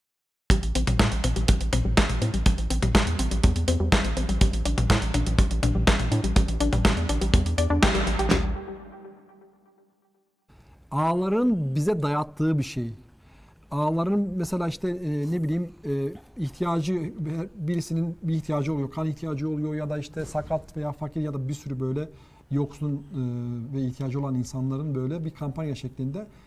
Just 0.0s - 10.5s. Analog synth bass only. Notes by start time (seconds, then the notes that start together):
0.50 A1
0.63 A1
0.75 A1
0.87 A1
1.00 A2
1.12 A1
1.24 A1
1.36 A1
1.49 A1
1.61 A1
1.73 A1
1.85 A1
1.98 A1
2.09 A1
2.22 A2
2.34 A1
2.46 A1
2.58 A1
2.70 A1
2.82 A1
2.95 A1
3.07 E2
3.19 A1
3.31 A1
3.44 E2
3.56 E2
3.68 E2
3.80 E2
3.92 A1
4.04 A1
4.17 A1
4.29 A1
4.41 A1
4.53 A1
4.65 A1
4.78 A1
4.90 A2
5.02 A1
5.14 A1
5.26 A1
5.39 A1
5.51 A1
5.63 A1
5.75 A1
5.88 A1
5.99 A1
6.12 A2
6.24 A1
6.36 A1
6.48 A1
6.60 A1
6.73 A1
6.85 A1
6.97 E2
7.09 A1
7.21 A1
7.34 E2
7.46 E2
7.58 E2
7.70 E2
7.83 A1
7.95 A1
8.07 A1
8.19 A1
8.31 A1